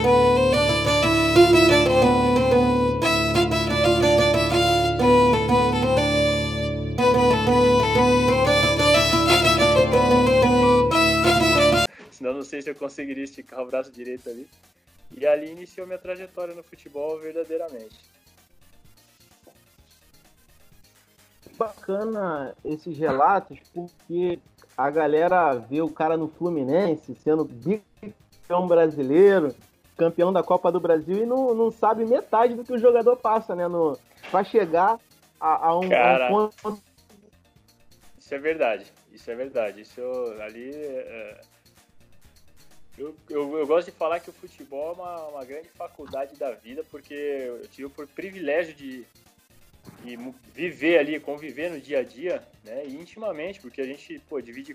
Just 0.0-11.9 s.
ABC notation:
X:1
M:6/8
L:1/16
Q:3/8=121
K:Ddor
V:1 name="Recorder"
z12 | z12 | z12 | z12 |
z12 | z12 | z12 | b2 b2 a2 b6 |
b4 c'2 d'4 d'2 | e'2 e'4 e'2 d'2 c'2 | b4 c'2 b2- b/2 d'2 z3/2 | e'4 f'2 e'2 d'2 f'2 |]
V:2 name="Fiddle"
B4 c2 d4 d2 | e4 f2 e2 d2 c2 | B4 c2 B4 z2 | e4 f2 e2 d2 f2 |
d2 d2 e2 f4 z2 | B4 A2 B3 A c2 | d8 z4 | B2 B2 A2 B4 A2 |
B4 c2 d4 d2 | e4 f2 e2 d2 c2 | B4 c2 B4 z2 | e4 f2 e2 d2 f2 |]
V:3 name="Oud"
B,6 D2 E2 D2 | E4 F2 E2 D2 C2 | B,4 C2 B,4- B,/2 z3/2 | E4 F2 E2 D2 F2 |
D2 D2 E2 F4- F/2 z3/2 | B,4 A,2 B,4 C2 | D8 z4 | B,2 B,2 A,2 B,4 A,2 |
B,4 C2 D2 E2 D2 | E2 E2 F2 E2 D2 C2 | B,2 B,2 C2 B,4- B,/2 z3/2 | E4 F3/2 F/2 E3/2 E/2 D2 F2 |]
V:4 name="Pipe organ" clef=bass
[D,,A,,]12- | [D,,A,,]12- | [D,,A,,]12 | [D,,A,,]12- |
[D,,A,,]12- | [D,,A,,]12- | [D,,A,,]12 | [D,,A,,]12- |
[D,,A,,]12- | [D,,A,,]12- | [D,,A,,]12 | [D,,A,,]12 |]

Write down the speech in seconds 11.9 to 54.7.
senão não sei se eu conseguiria esticar o braço direito ali. E ali iniciou minha trajetória no futebol verdadeiramente. bacana esses relatos, porque a galera vê o cara no Fluminense sendo bicampeão brasileiro, campeão da Copa do Brasil e não, não sabe metade do que o jogador passa, né? No, pra chegar a, a um, cara, um ponto. Isso é verdade, isso é verdade. Isso ali. É... Eu, eu, eu, gosto de falar que o futebol é uma, uma grande faculdade da vida, porque eu tive o privilégio de, e viver ali, conviver no dia a dia, né, e intimamente, porque a gente, pô, divide